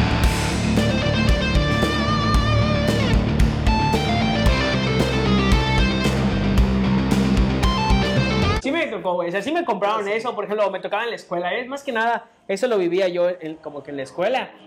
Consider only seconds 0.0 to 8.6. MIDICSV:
0, 0, Header, 1, 5, 480
1, 0, Start_track
1, 0, Tempo, 528634
1, 219, Time_signature, 4, 2, 24, 8
1, 7819, End_track
2, 0, Start_track
2, 0, Title_t, "Lead electric guitar"
2, 0, Program_c, 0, 29
2, 713, Note_on_c, 0, 74, 88
2, 822, Note_off_c, 0, 74, 0
2, 822, Note_on_c, 0, 72, 73
2, 928, Note_off_c, 0, 72, 0
2, 932, Note_on_c, 0, 74, 78
2, 1036, Note_off_c, 0, 74, 0
2, 1040, Note_on_c, 0, 72, 80
2, 1163, Note_off_c, 0, 72, 0
2, 1166, Note_on_c, 0, 74, 91
2, 1283, Note_off_c, 0, 74, 0
2, 1286, Note_on_c, 0, 72, 87
2, 1415, Note_off_c, 0, 72, 0
2, 1415, Note_on_c, 0, 74, 98
2, 2819, Note_off_c, 0, 74, 0
2, 3344, Note_on_c, 0, 81, 92
2, 3573, Note_off_c, 0, 81, 0
2, 3590, Note_on_c, 0, 79, 91
2, 3711, Note_off_c, 0, 79, 0
2, 3711, Note_on_c, 0, 77, 99
2, 3821, Note_off_c, 0, 77, 0
2, 3836, Note_on_c, 0, 79, 98
2, 3943, Note_off_c, 0, 79, 0
2, 3954, Note_on_c, 0, 74, 80
2, 4075, Note_off_c, 0, 74, 0
2, 4075, Note_on_c, 0, 72, 103
2, 4182, Note_off_c, 0, 72, 0
2, 4182, Note_on_c, 0, 74, 92
2, 4296, Note_off_c, 0, 74, 0
2, 4312, Note_on_c, 0, 72, 98
2, 4419, Note_off_c, 0, 72, 0
2, 4419, Note_on_c, 0, 69, 76
2, 4537, Note_off_c, 0, 69, 0
2, 4537, Note_on_c, 0, 72, 93
2, 4648, Note_off_c, 0, 72, 0
2, 4648, Note_on_c, 0, 69, 83
2, 4769, Note_off_c, 0, 69, 0
2, 4783, Note_on_c, 0, 68, 83
2, 4892, Note_off_c, 0, 68, 0
2, 4896, Note_on_c, 0, 67, 84
2, 5011, Note_off_c, 0, 67, 0
2, 5011, Note_on_c, 0, 69, 89
2, 5247, Note_off_c, 0, 69, 0
2, 5257, Note_on_c, 0, 72, 87
2, 5490, Note_off_c, 0, 72, 0
2, 6937, Note_on_c, 0, 84, 104
2, 7061, Note_off_c, 0, 84, 0
2, 7061, Note_on_c, 0, 81, 102
2, 7186, Note_off_c, 0, 81, 0
2, 7186, Note_on_c, 0, 79, 91
2, 7289, Note_on_c, 0, 74, 79
2, 7298, Note_off_c, 0, 79, 0
2, 7420, Note_off_c, 0, 74, 0
2, 7420, Note_on_c, 0, 72, 97
2, 7540, Note_off_c, 0, 72, 0
2, 7540, Note_on_c, 0, 69, 89
2, 7655, Note_off_c, 0, 69, 0
2, 7671, Note_on_c, 0, 69, 99
2, 7819, Note_off_c, 0, 69, 0
2, 7819, End_track
3, 0, Start_track
3, 0, Title_t, "Distorted electric guitar"
3, 0, Program_c, 1, 30
3, 0, Note_on_c, 1, 38, 89
3, 0, Note_on_c, 1, 45, 92
3, 0, Note_on_c, 1, 50, 96
3, 196, Note_off_c, 1, 38, 0
3, 204, Note_off_c, 1, 45, 0
3, 207, Note_on_c, 1, 38, 102
3, 211, Note_off_c, 1, 50, 0
3, 214, Note_on_c, 1, 45, 98
3, 221, Note_on_c, 1, 50, 96
3, 438, Note_off_c, 1, 38, 0
3, 442, Note_off_c, 1, 45, 0
3, 445, Note_off_c, 1, 50, 0
3, 459, Note_on_c, 1, 45, 86
3, 460, Note_on_c, 1, 38, 74
3, 567, Note_off_c, 1, 45, 0
3, 570, Note_off_c, 1, 38, 0
3, 577, Note_on_c, 1, 45, 84
3, 581, Note_on_c, 1, 38, 61
3, 685, Note_off_c, 1, 38, 0
3, 691, Note_off_c, 1, 45, 0
3, 696, Note_on_c, 1, 38, 70
3, 702, Note_on_c, 1, 45, 82
3, 800, Note_off_c, 1, 45, 0
3, 803, Note_off_c, 1, 38, 0
3, 811, Note_on_c, 1, 45, 75
3, 814, Note_on_c, 1, 38, 66
3, 916, Note_off_c, 1, 45, 0
3, 923, Note_off_c, 1, 38, 0
3, 927, Note_on_c, 1, 45, 82
3, 934, Note_on_c, 1, 38, 64
3, 1033, Note_off_c, 1, 45, 0
3, 1041, Note_off_c, 1, 38, 0
3, 1044, Note_on_c, 1, 45, 66
3, 1051, Note_on_c, 1, 38, 57
3, 1155, Note_off_c, 1, 38, 0
3, 1158, Note_off_c, 1, 45, 0
3, 1166, Note_on_c, 1, 38, 77
3, 1169, Note_on_c, 1, 45, 83
3, 1387, Note_off_c, 1, 38, 0
3, 1389, Note_off_c, 1, 45, 0
3, 1406, Note_on_c, 1, 45, 78
3, 1407, Note_on_c, 1, 38, 70
3, 1515, Note_off_c, 1, 45, 0
3, 1517, Note_off_c, 1, 38, 0
3, 1526, Note_on_c, 1, 45, 75
3, 1528, Note_on_c, 1, 38, 62
3, 1639, Note_off_c, 1, 38, 0
3, 1643, Note_off_c, 1, 45, 0
3, 1650, Note_on_c, 1, 38, 80
3, 1654, Note_on_c, 1, 45, 73
3, 1754, Note_off_c, 1, 45, 0
3, 1758, Note_off_c, 1, 38, 0
3, 1765, Note_on_c, 1, 45, 72
3, 1768, Note_on_c, 1, 38, 61
3, 1880, Note_off_c, 1, 45, 0
3, 1884, Note_off_c, 1, 38, 0
3, 1891, Note_on_c, 1, 45, 74
3, 1895, Note_on_c, 1, 38, 61
3, 1996, Note_off_c, 1, 45, 0
3, 2004, Note_off_c, 1, 38, 0
3, 2007, Note_on_c, 1, 45, 71
3, 2014, Note_on_c, 1, 38, 52
3, 2119, Note_off_c, 1, 38, 0
3, 2122, Note_off_c, 1, 45, 0
3, 2130, Note_on_c, 1, 38, 91
3, 2133, Note_on_c, 1, 45, 102
3, 2349, Note_off_c, 1, 38, 0
3, 2351, Note_off_c, 1, 45, 0
3, 2379, Note_on_c, 1, 45, 86
3, 2380, Note_on_c, 1, 38, 72
3, 2490, Note_off_c, 1, 45, 0
3, 2491, Note_off_c, 1, 38, 0
3, 2501, Note_on_c, 1, 45, 78
3, 2502, Note_on_c, 1, 38, 67
3, 2610, Note_off_c, 1, 38, 0
3, 2611, Note_off_c, 1, 45, 0
3, 2620, Note_on_c, 1, 38, 67
3, 2622, Note_on_c, 1, 45, 71
3, 2732, Note_off_c, 1, 45, 0
3, 2734, Note_off_c, 1, 38, 0
3, 2743, Note_on_c, 1, 45, 83
3, 2745, Note_on_c, 1, 38, 67
3, 2840, Note_off_c, 1, 45, 0
3, 2849, Note_off_c, 1, 38, 0
3, 2851, Note_on_c, 1, 45, 88
3, 2860, Note_on_c, 1, 38, 61
3, 2974, Note_off_c, 1, 45, 0
3, 2978, Note_off_c, 1, 38, 0
3, 2985, Note_on_c, 1, 45, 72
3, 2991, Note_on_c, 1, 38, 51
3, 3084, Note_off_c, 1, 38, 0
3, 3091, Note_off_c, 1, 45, 0
3, 3095, Note_on_c, 1, 38, 80
3, 3102, Note_on_c, 1, 45, 74
3, 3312, Note_off_c, 1, 38, 0
3, 3315, Note_off_c, 1, 45, 0
3, 3336, Note_on_c, 1, 45, 86
3, 3340, Note_on_c, 1, 38, 62
3, 3448, Note_off_c, 1, 45, 0
3, 3454, Note_off_c, 1, 38, 0
3, 3459, Note_on_c, 1, 45, 92
3, 3465, Note_on_c, 1, 38, 68
3, 3574, Note_off_c, 1, 38, 0
3, 3575, Note_off_c, 1, 45, 0
3, 3585, Note_on_c, 1, 38, 72
3, 3586, Note_on_c, 1, 45, 90
3, 3689, Note_off_c, 1, 45, 0
3, 3692, Note_off_c, 1, 38, 0
3, 3700, Note_on_c, 1, 45, 87
3, 3703, Note_on_c, 1, 38, 63
3, 3812, Note_off_c, 1, 45, 0
3, 3817, Note_off_c, 1, 38, 0
3, 3823, Note_on_c, 1, 45, 73
3, 3828, Note_on_c, 1, 38, 55
3, 3927, Note_off_c, 1, 45, 0
3, 3931, Note_off_c, 1, 38, 0
3, 3938, Note_on_c, 1, 45, 72
3, 3942, Note_on_c, 1, 38, 72
3, 4047, Note_off_c, 1, 38, 0
3, 4050, Note_on_c, 1, 48, 106
3, 4055, Note_off_c, 1, 45, 0
3, 4058, Note_on_c, 1, 55, 111
3, 4064, Note_on_c, 1, 60, 114
3, 4279, Note_off_c, 1, 48, 0
3, 4283, Note_off_c, 1, 55, 0
3, 4286, Note_off_c, 1, 60, 0
3, 4300, Note_on_c, 1, 55, 95
3, 4307, Note_on_c, 1, 48, 81
3, 4406, Note_off_c, 1, 55, 0
3, 4408, Note_off_c, 1, 48, 0
3, 4417, Note_on_c, 1, 55, 75
3, 4419, Note_on_c, 1, 48, 69
3, 4528, Note_off_c, 1, 48, 0
3, 4528, Note_off_c, 1, 55, 0
3, 4539, Note_on_c, 1, 48, 75
3, 4539, Note_on_c, 1, 55, 79
3, 4645, Note_off_c, 1, 55, 0
3, 4648, Note_off_c, 1, 48, 0
3, 4656, Note_on_c, 1, 55, 79
3, 4659, Note_on_c, 1, 48, 71
3, 4760, Note_off_c, 1, 55, 0
3, 4764, Note_off_c, 1, 48, 0
3, 4771, Note_on_c, 1, 55, 83
3, 4775, Note_on_c, 1, 48, 62
3, 4880, Note_off_c, 1, 48, 0
3, 4881, Note_off_c, 1, 55, 0
3, 4890, Note_on_c, 1, 48, 65
3, 4892, Note_on_c, 1, 55, 78
3, 4996, Note_off_c, 1, 48, 0
3, 5000, Note_off_c, 1, 55, 0
3, 5006, Note_on_c, 1, 48, 79
3, 5010, Note_on_c, 1, 55, 80
3, 5228, Note_off_c, 1, 48, 0
3, 5230, Note_off_c, 1, 55, 0
3, 5248, Note_on_c, 1, 55, 68
3, 5250, Note_on_c, 1, 48, 70
3, 5351, Note_off_c, 1, 55, 0
3, 5357, Note_off_c, 1, 48, 0
3, 5362, Note_on_c, 1, 55, 90
3, 5367, Note_on_c, 1, 48, 77
3, 5472, Note_off_c, 1, 48, 0
3, 5475, Note_off_c, 1, 55, 0
3, 5483, Note_on_c, 1, 48, 85
3, 5486, Note_on_c, 1, 55, 88
3, 5589, Note_off_c, 1, 55, 0
3, 5594, Note_off_c, 1, 48, 0
3, 5600, Note_on_c, 1, 55, 74
3, 5605, Note_on_c, 1, 48, 57
3, 5701, Note_off_c, 1, 55, 0
3, 5709, Note_off_c, 1, 48, 0
3, 5712, Note_on_c, 1, 55, 75
3, 5720, Note_on_c, 1, 48, 65
3, 5835, Note_off_c, 1, 55, 0
3, 5836, Note_off_c, 1, 48, 0
3, 5845, Note_on_c, 1, 55, 78
3, 5847, Note_on_c, 1, 48, 61
3, 5955, Note_off_c, 1, 48, 0
3, 5961, Note_off_c, 1, 55, 0
3, 5966, Note_on_c, 1, 48, 80
3, 5972, Note_on_c, 1, 55, 86
3, 6188, Note_off_c, 1, 48, 0
3, 6191, Note_off_c, 1, 55, 0
3, 6209, Note_on_c, 1, 55, 77
3, 6212, Note_on_c, 1, 48, 77
3, 6327, Note_off_c, 1, 55, 0
3, 6328, Note_off_c, 1, 48, 0
3, 6338, Note_on_c, 1, 55, 87
3, 6339, Note_on_c, 1, 48, 60
3, 6449, Note_off_c, 1, 48, 0
3, 6452, Note_off_c, 1, 55, 0
3, 6460, Note_on_c, 1, 48, 70
3, 6462, Note_on_c, 1, 55, 82
3, 6566, Note_off_c, 1, 48, 0
3, 6568, Note_off_c, 1, 55, 0
3, 6577, Note_on_c, 1, 48, 69
3, 6579, Note_on_c, 1, 55, 80
3, 6680, Note_off_c, 1, 55, 0
3, 6683, Note_off_c, 1, 48, 0
3, 6691, Note_on_c, 1, 55, 76
3, 6694, Note_on_c, 1, 48, 64
3, 6793, Note_off_c, 1, 55, 0
3, 6796, Note_off_c, 1, 48, 0
3, 6804, Note_on_c, 1, 55, 70
3, 6807, Note_on_c, 1, 48, 55
3, 6921, Note_off_c, 1, 48, 0
3, 6922, Note_off_c, 1, 55, 0
3, 6932, Note_on_c, 1, 48, 80
3, 6932, Note_on_c, 1, 55, 86
3, 7151, Note_off_c, 1, 48, 0
3, 7151, Note_off_c, 1, 55, 0
3, 7168, Note_on_c, 1, 55, 73
3, 7173, Note_on_c, 1, 48, 60
3, 7275, Note_off_c, 1, 55, 0
3, 7283, Note_off_c, 1, 48, 0
3, 7286, Note_on_c, 1, 55, 80
3, 7294, Note_on_c, 1, 48, 79
3, 7399, Note_off_c, 1, 48, 0
3, 7402, Note_off_c, 1, 55, 0
3, 7410, Note_on_c, 1, 48, 90
3, 7413, Note_on_c, 1, 55, 85
3, 7523, Note_off_c, 1, 55, 0
3, 7524, Note_off_c, 1, 48, 0
3, 7534, Note_on_c, 1, 55, 65
3, 7535, Note_on_c, 1, 48, 64
3, 7642, Note_off_c, 1, 55, 0
3, 7646, Note_off_c, 1, 48, 0
3, 7653, Note_on_c, 1, 55, 75
3, 7657, Note_on_c, 1, 48, 57
3, 7769, Note_off_c, 1, 55, 0
3, 7774, Note_off_c, 1, 48, 0
3, 7780, Note_on_c, 1, 55, 76
3, 7785, Note_on_c, 1, 48, 53
3, 7819, Note_off_c, 1, 48, 0
3, 7819, Note_off_c, 1, 55, 0
3, 7819, End_track
4, 0, Start_track
4, 0, Title_t, "Picked electric bass"
4, 0, Program_c, 2, 34
4, 0, Note_on_c, 2, 26, 99
4, 213, Note_off_c, 2, 26, 0
4, 217, Note_on_c, 2, 26, 99
4, 439, Note_off_c, 2, 26, 0
4, 460, Note_on_c, 2, 26, 83
4, 680, Note_off_c, 2, 26, 0
4, 700, Note_on_c, 2, 26, 94
4, 920, Note_off_c, 2, 26, 0
4, 944, Note_on_c, 2, 26, 97
4, 1162, Note_off_c, 2, 26, 0
4, 1173, Note_on_c, 2, 26, 94
4, 1618, Note_off_c, 2, 26, 0
4, 1653, Note_on_c, 2, 38, 87
4, 1876, Note_off_c, 2, 38, 0
4, 1890, Note_on_c, 2, 33, 82
4, 2114, Note_off_c, 2, 33, 0
4, 2134, Note_on_c, 2, 26, 105
4, 2356, Note_off_c, 2, 26, 0
4, 2371, Note_on_c, 2, 26, 87
4, 2595, Note_off_c, 2, 26, 0
4, 2614, Note_on_c, 2, 26, 89
4, 2837, Note_off_c, 2, 26, 0
4, 2850, Note_on_c, 2, 26, 88
4, 3074, Note_off_c, 2, 26, 0
4, 3090, Note_on_c, 2, 26, 97
4, 3537, Note_off_c, 2, 26, 0
4, 3573, Note_on_c, 2, 38, 87
4, 3796, Note_off_c, 2, 38, 0
4, 3820, Note_on_c, 2, 33, 89
4, 4040, Note_off_c, 2, 33, 0
4, 4051, Note_on_c, 2, 36, 101
4, 4275, Note_off_c, 2, 36, 0
4, 4293, Note_on_c, 2, 36, 93
4, 4517, Note_off_c, 2, 36, 0
4, 4541, Note_on_c, 2, 36, 96
4, 4761, Note_off_c, 2, 36, 0
4, 4776, Note_on_c, 2, 36, 82
4, 4998, Note_off_c, 2, 36, 0
4, 5016, Note_on_c, 2, 36, 94
4, 5461, Note_off_c, 2, 36, 0
4, 5503, Note_on_c, 2, 36, 77
4, 5722, Note_off_c, 2, 36, 0
4, 5734, Note_on_c, 2, 31, 86
4, 5957, Note_off_c, 2, 31, 0
4, 5973, Note_on_c, 2, 36, 95
4, 6197, Note_off_c, 2, 36, 0
4, 6219, Note_on_c, 2, 36, 95
4, 6440, Note_off_c, 2, 36, 0
4, 6462, Note_on_c, 2, 36, 101
4, 6682, Note_off_c, 2, 36, 0
4, 6695, Note_on_c, 2, 36, 86
4, 6918, Note_off_c, 2, 36, 0
4, 6938, Note_on_c, 2, 36, 89
4, 7382, Note_off_c, 2, 36, 0
4, 7425, Note_on_c, 2, 36, 87
4, 7643, Note_off_c, 2, 36, 0
4, 7669, Note_on_c, 2, 31, 77
4, 7819, Note_off_c, 2, 31, 0
4, 7819, End_track
5, 0, Start_track
5, 0, Title_t, "Drums"
5, 100, Note_on_c, 9, 43, 95
5, 191, Note_off_c, 9, 43, 0
5, 213, Note_on_c, 9, 49, 111
5, 213, Note_on_c, 9, 57, 60
5, 215, Note_on_c, 9, 36, 113
5, 303, Note_off_c, 9, 49, 0
5, 303, Note_off_c, 9, 57, 0
5, 305, Note_off_c, 9, 36, 0
5, 460, Note_on_c, 9, 38, 32
5, 551, Note_off_c, 9, 38, 0
5, 693, Note_on_c, 9, 57, 56
5, 702, Note_on_c, 9, 38, 104
5, 784, Note_off_c, 9, 57, 0
5, 793, Note_off_c, 9, 38, 0
5, 1169, Note_on_c, 9, 36, 100
5, 1169, Note_on_c, 9, 57, 57
5, 1260, Note_off_c, 9, 36, 0
5, 1260, Note_off_c, 9, 57, 0
5, 1409, Note_on_c, 9, 36, 74
5, 1500, Note_off_c, 9, 36, 0
5, 1544, Note_on_c, 9, 38, 38
5, 1635, Note_off_c, 9, 38, 0
5, 1650, Note_on_c, 9, 57, 51
5, 1659, Note_on_c, 9, 38, 101
5, 1741, Note_off_c, 9, 57, 0
5, 1750, Note_off_c, 9, 38, 0
5, 2129, Note_on_c, 9, 36, 118
5, 2130, Note_on_c, 9, 57, 59
5, 2220, Note_off_c, 9, 36, 0
5, 2220, Note_off_c, 9, 57, 0
5, 2611, Note_on_c, 9, 57, 66
5, 2620, Note_on_c, 9, 38, 116
5, 2701, Note_off_c, 9, 57, 0
5, 2710, Note_off_c, 9, 38, 0
5, 2846, Note_on_c, 9, 36, 84
5, 2937, Note_off_c, 9, 36, 0
5, 3082, Note_on_c, 9, 57, 57
5, 3087, Note_on_c, 9, 36, 107
5, 3173, Note_off_c, 9, 57, 0
5, 3178, Note_off_c, 9, 36, 0
5, 3329, Note_on_c, 9, 36, 77
5, 3420, Note_off_c, 9, 36, 0
5, 3565, Note_on_c, 9, 57, 59
5, 3574, Note_on_c, 9, 38, 91
5, 3656, Note_off_c, 9, 57, 0
5, 3665, Note_off_c, 9, 38, 0
5, 4049, Note_on_c, 9, 36, 116
5, 4053, Note_on_c, 9, 57, 66
5, 4140, Note_off_c, 9, 36, 0
5, 4144, Note_off_c, 9, 57, 0
5, 4534, Note_on_c, 9, 57, 60
5, 4543, Note_on_c, 9, 38, 116
5, 4625, Note_off_c, 9, 57, 0
5, 4634, Note_off_c, 9, 38, 0
5, 5010, Note_on_c, 9, 36, 116
5, 5015, Note_on_c, 9, 57, 54
5, 5101, Note_off_c, 9, 36, 0
5, 5105, Note_off_c, 9, 57, 0
5, 5248, Note_on_c, 9, 36, 79
5, 5339, Note_off_c, 9, 36, 0
5, 5485, Note_on_c, 9, 57, 56
5, 5494, Note_on_c, 9, 38, 100
5, 5576, Note_off_c, 9, 57, 0
5, 5585, Note_off_c, 9, 38, 0
5, 5972, Note_on_c, 9, 36, 115
5, 5975, Note_on_c, 9, 57, 59
5, 6063, Note_off_c, 9, 36, 0
5, 6066, Note_off_c, 9, 57, 0
5, 6455, Note_on_c, 9, 57, 65
5, 6464, Note_on_c, 9, 38, 119
5, 6546, Note_off_c, 9, 57, 0
5, 6555, Note_off_c, 9, 38, 0
5, 6694, Note_on_c, 9, 36, 73
5, 6785, Note_off_c, 9, 36, 0
5, 6926, Note_on_c, 9, 57, 68
5, 6934, Note_on_c, 9, 36, 106
5, 7017, Note_off_c, 9, 57, 0
5, 7025, Note_off_c, 9, 36, 0
5, 7174, Note_on_c, 9, 36, 81
5, 7265, Note_off_c, 9, 36, 0
5, 7300, Note_on_c, 9, 38, 35
5, 7391, Note_off_c, 9, 38, 0
5, 7413, Note_on_c, 9, 48, 63
5, 7504, Note_off_c, 9, 48, 0
5, 7647, Note_on_c, 9, 45, 98
5, 7738, Note_off_c, 9, 45, 0
5, 7776, Note_on_c, 9, 36, 91
5, 7819, Note_off_c, 9, 36, 0
5, 7819, End_track
0, 0, End_of_file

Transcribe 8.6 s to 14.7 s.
Sí me tocó, güey. O sea, sí me compraron Sí. eso, por ejemplo, me tocaba en la escuela. Es más que nada, eso lo vivía yo en- como que en la escuela